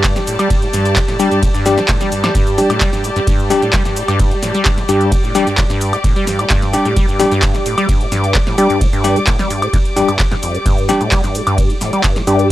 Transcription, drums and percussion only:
0.04 kick, clap, closed hi-hat, ride, shaker
0.16 snare, closed hi-hat, shaker
0.27 open hi-hat, shaker
0.39 closed hi-hat, high woodblock, shaker
0.50 kick, closed hi-hat, ride, shaker
0.62 closed hi-hat
0.73 snare, open hi-hat, shaker
0.85 closed hi-hat, shaker
0.96 kick, clap, closed hi-hat, ride, shaker
1.08 snare, closed hi-hat
1.20 open hi-hat, shaker
1.31 closed hi-hat, shaker
1.43 kick, closed hi-hat, ride, shaker
1.55 closed hi-hat, shaker
1.66 snare, open hi-hat, shaker
1.78 snare, closed hi-hat, shaker
1.88 kick, clap, closed hi-hat, ride, shaker
2.01 snare, closed hi-hat, shaker
2.12 open hi-hat, shaker
2.24 snare, closed hi-hat, high woodblock, shaker
2.35 kick, closed hi-hat, ride, shaker
2.47 closed hi-hat, shaker
2.58 snare, open hi-hat, shaker
2.70 closed hi-hat, high woodblock, shaker
2.81 kick, clap, closed hi-hat, ride, shaker
2.93 snare, closed hi-hat, shaker
3.04 open hi-hat, shaker
3.16 closed hi-hat, shaker
3.27 kick, closed hi-hat, ride, shaker
3.39 shaker
3.50 snare, open hi-hat, shaker
3.62 closed hi-hat, shaker
3.73 kick, clap, closed hi-hat, ride, shaker
3.85 snare, closed hi-hat, shaker
3.96 open hi-hat, shaker
4.08 closed hi-hat, high woodblock, shaker
4.20 kick, closed hi-hat, ride, shaker
4.31 closed hi-hat
4.43 snare, open hi-hat, shaker
4.55 closed hi-hat, shaker
4.65 kick, clap, closed hi-hat, ride, shaker
4.78 snare, closed hi-hat
4.89 open hi-hat, shaker
5.01 closed hi-hat, shaker
5.12 kick, closed hi-hat, ride, shaker
5.24 shaker
5.35 snare, open hi-hat, shaker
5.47 closed hi-hat, shaker
5.58 kick, clap, closed hi-hat, ride, shaker
5.70 snare, closed hi-hat, shaker
5.81 open hi-hat, shaker
5.93 closed hi-hat, high woodblock, shaker
6.04 kick, closed hi-hat, ride, shaker
6.16 closed hi-hat
6.27 snare, open hi-hat, shaker
6.39 closed hi-hat, high woodblock, shaker
6.50 kick, clap, closed hi-hat, ride, shaker
6.62 snare, closed hi-hat
6.73 open hi-hat, shaker
6.85 closed hi-hat, shaker
6.97 kick, closed hi-hat, ride, shaker
7.08 shaker
7.20 snare, open hi-hat, shaker
7.32 closed hi-hat, shaker
7.42 kick, clap, closed hi-hat, ride, shaker
7.55 snare, closed hi-hat, shaker
7.66 open hi-hat, shaker
7.78 closed hi-hat, high woodblock, shaker
7.89 kick, closed hi-hat, ride, shaker
8.01 closed hi-hat
8.12 snare, open hi-hat, shaker
8.24 closed hi-hat, shaker
8.35 kick, clap, closed hi-hat, ride, shaker
8.47 snare, closed hi-hat
8.58 open hi-hat, shaker
8.70 closed hi-hat, shaker
8.81 kick, closed hi-hat, ride, shaker
8.93 closed hi-hat, shaker
9.04 snare, open hi-hat, shaker
9.16 closed hi-hat, shaker
9.27 kick, clap, closed hi-hat, ride, shaker
9.39 snare, closed hi-hat, shaker
9.50 open hi-hat, shaker
9.62 closed hi-hat, high woodblock, shaker
9.73 kick, closed hi-hat, ride, shaker
9.85 closed hi-hat
9.97 snare, open hi-hat, shaker
10.09 closed hi-hat, high woodblock, shaker
10.19 kick, clap, closed hi-hat, ride, shaker
10.32 snare, closed hi-hat
10.43 open hi-hat, shaker
10.55 closed hi-hat, shaker
10.66 kick, closed hi-hat, ride, shaker
10.78 shaker
10.89 snare, open hi-hat, shaker
11.01 closed hi-hat, shaker
11.12 kick, clap, closed hi-hat, ride, shaker
11.24 snare, closed hi-hat, shaker
11.35 open hi-hat, shaker
11.47 closed hi-hat, high woodblock, shaker
11.58 kick, closed hi-hat, ride, shaker
11.70 closed hi-hat
11.81 snare, open hi-hat, shaker
11.93 closed hi-hat, shaker
12.04 kick, clap, closed hi-hat, ride, shaker
12.16 snare, closed hi-hat
12.27 open hi-hat, shaker
12.39 closed hi-hat, shaker

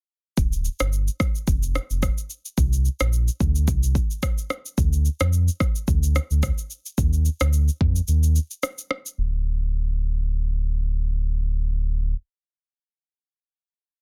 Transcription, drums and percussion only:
0.37 kick, shaker
0.53 shaker
0.65 shaker
0.80 cross-stick, shaker
0.93 shaker
1.08 shaker
1.20 kick, cross-stick, shaker
1.35 shaker
1.47 kick, shaker
1.63 shaker
1.75 cross-stick, shaker
1.90 shaker
2.03 kick, cross-stick, shaker
2.18 shaker
2.30 shaker
2.46 shaker
2.58 kick, shaker
2.73 shaker
2.85 shaker
3.00 cross-stick, shaker
3.13 shaker
3.28 shaker
3.40 kick, shaker
3.55 shaker
3.68 kick, shaker
3.83 shaker
3.95 kick, shaker
4.11 shaker
4.23 kick, cross-stick, shaker
4.38 shaker
4.50 cross-stick, shaker
4.66 shaker
4.78 kick, shaker
4.93 shaker
5.05 shaker
5.20 cross-stick, shaker
5.33 shaker
5.48 shaker
5.60 kick, cross-stick, shaker
5.76 shaker
5.88 kick, shaker
6.03 shaker
6.16 cross-stick, shaker
6.31 shaker
6.43 kick, cross-stick, shaker
6.58 shaker
6.70 shaker
6.86 shaker
6.98 kick, shaker
7.13 shaker
7.25 shaker
7.40 cross-stick, shaker
7.53 shaker
7.68 shaker
7.81 kick
7.96 shaker
8.08 shaker
8.23 shaker
8.36 shaker
8.51 shaker
8.63 cross-stick, shaker
8.78 shaker
8.91 cross-stick
9.06 shaker

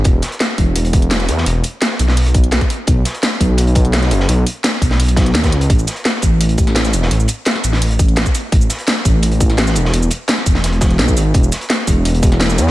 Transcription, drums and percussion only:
0.04 kick, closed hi-hat
0.22 snare, closed hi-hat
0.32 closed hi-hat
0.40 snare, closed hi-hat
0.58 kick, closed hi-hat
0.76 closed hi-hat
0.85 closed hi-hat
0.93 kick, closed hi-hat
1.02 closed hi-hat
1.11 snare, closed hi-hat
1.19 snare, closed hi-hat
1.29 closed hi-hat
1.37 snare
1.46 closed hi-hat
1.64 closed hi-hat
1.81 snare, closed hi-hat
1.99 closed hi-hat
2.08 snare
2.17 closed hi-hat, open hi-hat
2.26 closed hi-hat
2.34 kick, closed hi-hat
2.44 closed hi-hat
2.51 snare, closed hi-hat
2.61 kick, closed hi-hat
2.70 closed hi-hat
2.87 kick, closed hi-hat
3.05 snare, closed hi-hat
3.14 closed hi-hat
3.23 snare, closed hi-hat
3.40 kick, closed hi-hat
3.58 closed hi-hat
3.67 closed hi-hat
3.75 kick, closed hi-hat
3.85 closed hi-hat
3.93 snare, closed hi-hat
4.02 snare, closed hi-hat
4.11 closed hi-hat
4.20 snare
4.29 closed hi-hat
4.47 closed hi-hat
4.64 snare, closed hi-hat
4.82 kick, closed hi-hat
4.91 snare
5.00 closed hi-hat, open hi-hat
5.08 closed hi-hat
5.16 kick, snare, closed hi-hat
5.26 closed hi-hat
5.35 snare, closed hi-hat
5.43 kick, snare, closed hi-hat
5.52 closed hi-hat
5.61 closed hi-hat
5.70 kick, closed hi-hat
5.79 shaker
5.87 snare, closed hi-hat, shaker
5.96 closed hi-hat
6.05 snare, closed hi-hat
6.22 kick, closed hi-hat, shaker
6.41 closed hi-hat
6.49 closed hi-hat
6.58 kick, closed hi-hat, shaker
6.67 snare, closed hi-hat
6.75 snare, closed hi-hat
6.85 snare, closed hi-hat, shaker
6.93 closed hi-hat, shaker
7.02 snare
7.11 closed hi-hat
7.20 shaker
7.28 closed hi-hat, shaker
7.46 snare, closed hi-hat
7.55 snare
7.64 closed hi-hat, shaker
7.73 snare
7.82 closed hi-hat, open hi-hat
7.91 closed hi-hat
7.99 kick, closed hi-hat, shaker
8.08 closed hi-hat
8.16 snare, closed hi-hat
8.26 kick, closed hi-hat, shaker
8.35 closed hi-hat, shaker
8.52 kick, closed hi-hat
8.61 shaker
8.70 snare, closed hi-hat, shaker
8.78 closed hi-hat
8.87 snare, closed hi-hat
9.05 kick, closed hi-hat, shaker
9.23 closed hi-hat
9.31 closed hi-hat
9.40 kick, closed hi-hat, shaker
9.50 snare, closed hi-hat
9.58 snare, closed hi-hat
9.67 snare, closed hi-hat, shaker
9.75 closed hi-hat, shaker
9.85 snare
9.93 closed hi-hat
10.02 shaker
10.11 closed hi-hat, shaker
10.28 snare, closed hi-hat
10.38 snare
10.46 kick, closed hi-hat, shaker
10.55 snare
10.64 snare, closed hi-hat
10.72 closed hi-hat
10.81 kick, snare, closed hi-hat, shaker
10.91 closed hi-hat
10.99 snare, closed hi-hat
11.08 kick, closed hi-hat, shaker
11.17 closed hi-hat, shaker
11.34 kick, closed hi-hat
11.43 shaker
11.52 snare, closed hi-hat, shaker
11.61 closed hi-hat
11.70 snare, closed hi-hat
11.87 kick, closed hi-hat, shaker
12.05 closed hi-hat
12.14 closed hi-hat
12.23 kick, closed hi-hat, shaker
12.32 snare, closed hi-hat
12.40 snare, closed hi-hat
12.50 snare, closed hi-hat, shaker
12.58 closed hi-hat, shaker
12.67 snare

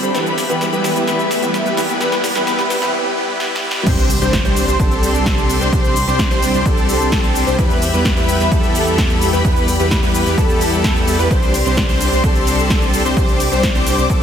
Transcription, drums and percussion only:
0.03 closed hi-hat, shaker
0.15 snare, closed hi-hat, shaker
0.26 closed hi-hat, shaker
0.38 snare, open hi-hat, shaker
0.49 closed hi-hat, shaker
0.61 snare, closed hi-hat, shaker
0.73 closed hi-hat, shaker
0.84 snare, open hi-hat, shaker
0.96 closed hi-hat, shaker
1.08 snare, closed hi-hat, shaker
1.19 closed hi-hat, shaker
1.31 snare, open hi-hat, shaker
1.42 closed hi-hat, shaker
1.54 snare, closed hi-hat, shaker
1.66 closed hi-hat, shaker
1.77 snare, open hi-hat, shaker
1.89 closed hi-hat, shaker
2.01 snare, closed hi-hat, shaker
2.12 snare, closed hi-hat, shaker
2.24 snare, open hi-hat, shaker
2.35 snare, closed hi-hat, shaker
2.47 snare, closed hi-hat, shaker
2.59 snare, closed hi-hat, shaker
2.70 snare, open hi-hat, shaker
2.82 snare, closed hi-hat, shaker
3.40 snare
3.56 snare
3.71 snare
3.87 kick, closed hi-hat, crash, shaker
3.98 closed hi-hat, shaker
4.10 open hi-hat, shaker
4.21 closed hi-hat, shaker
4.33 kick, snare, closed hi-hat, shaker
4.45 closed hi-hat, shaker
4.56 open hi-hat, shaker
4.68 closed hi-hat, shaker
4.80 kick, closed hi-hat, shaker
4.91 closed hi-hat, shaker
5.03 open hi-hat, shaker
5.15 closed hi-hat, shaker
5.26 kick, snare, closed hi-hat, shaker
5.38 closed hi-hat, shaker
5.49 open hi-hat, shaker
5.61 closed hi-hat, shaker
5.73 kick, closed hi-hat, shaker
5.84 closed hi-hat, shaker
5.96 open hi-hat, shaker
6.08 closed hi-hat, shaker
6.19 kick, snare, closed hi-hat, shaker
6.31 closed hi-hat, shaker
6.42 open hi-hat, shaker
6.54 closed hi-hat, shaker
6.66 kick, closed hi-hat, shaker
6.77 closed hi-hat, shaker
6.89 open hi-hat, shaker
7.00 closed hi-hat, shaker
7.12 kick, snare, closed hi-hat, shaker
7.24 closed hi-hat, shaker
7.35 open hi-hat, shaker
7.47 closed hi-hat, shaker
7.59 kick, closed hi-hat, shaker
7.70 closed hi-hat, shaker
7.82 open hi-hat, shaker
7.93 closed hi-hat, shaker
8.05 kick, snare, closed hi-hat, shaker
8.17 closed hi-hat, shaker
8.28 open hi-hat, shaker
8.40 closed hi-hat, shaker
8.52 kick, closed hi-hat, shaker
8.63 closed hi-hat, shaker
8.75 open hi-hat, shaker
8.87 closed hi-hat, shaker
8.98 kick, snare, closed hi-hat, shaker
9.10 closed hi-hat, shaker
9.21 open hi-hat, shaker
9.33 closed hi-hat, shaker
9.45 kick, closed hi-hat, shaker
9.56 closed hi-hat, shaker
9.68 open hi-hat, shaker
9.80 closed hi-hat, shaker
9.91 kick, snare, closed hi-hat, shaker
10.03 closed hi-hat, shaker
10.14 open hi-hat, shaker
10.26 closed hi-hat, shaker
10.38 kick, closed hi-hat, shaker
10.49 closed hi-hat, shaker
10.61 open hi-hat, shaker
10.73 closed hi-hat, shaker
10.84 kick, snare, closed hi-hat, shaker
10.96 closed hi-hat, shaker
11.08 open hi-hat, shaker
11.19 closed hi-hat, shaker
11.31 kick, closed hi-hat, shaker
11.42 closed hi-hat, shaker
11.54 open hi-hat, ride, shaker
11.66 closed hi-hat, shaker
11.77 kick, snare, closed hi-hat, shaker
11.89 closed hi-hat, shaker
12.01 open hi-hat, ride, shaker
12.12 closed hi-hat, shaker
12.24 kick, closed hi-hat, shaker
12.35 closed hi-hat, shaker
12.47 open hi-hat, ride, shaker
12.59 closed hi-hat, shaker
12.70 kick, snare, closed hi-hat, shaker
12.82 closed hi-hat, shaker
12.94 open hi-hat, ride, shaker
13.05 closed hi-hat, shaker
13.17 kick, closed hi-hat, shaker
13.28 closed hi-hat, shaker
13.40 open hi-hat, ride, shaker
13.52 shaker
13.63 kick, snare, closed hi-hat, shaker
13.75 closed hi-hat, shaker
13.87 open hi-hat, ride, shaker
13.98 closed hi-hat, shaker
14.10 kick, closed hi-hat, shaker

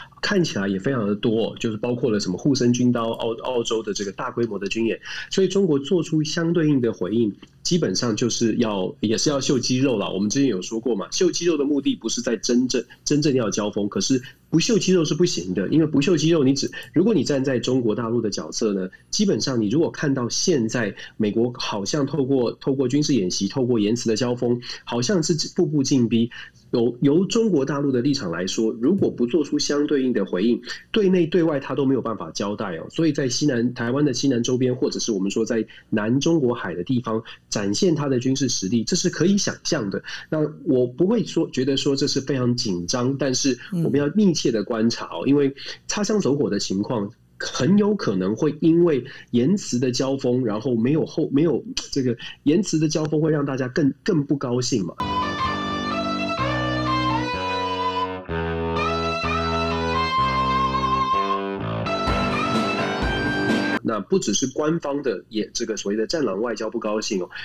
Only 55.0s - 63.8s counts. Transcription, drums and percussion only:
62.07 kick, open hi-hat
62.31 open hi-hat
62.54 snare, open hi-hat
62.78 open hi-hat
63.02 kick, open hi-hat
63.26 open hi-hat
63.49 snare, open hi-hat
63.73 open hi-hat

